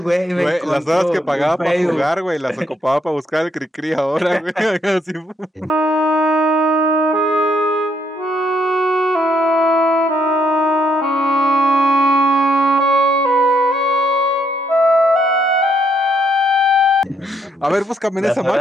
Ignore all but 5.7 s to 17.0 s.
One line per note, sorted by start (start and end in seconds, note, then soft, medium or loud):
5.70 7.12 D#4 medium
7.13 7.88 G#4 medium
8.17 9.17 F#4 medium
9.15 10.07 E4 medium
10.09 11.00 D#4 medium
11.02 12.77 C#4 medium
12.79 13.27 C#5 medium
13.25 13.73 B4 medium
13.72 14.43 C#5 medium
14.70 15.17 E5 medium
15.16 15.64 F#5 medium
15.62 17.03 G5 medium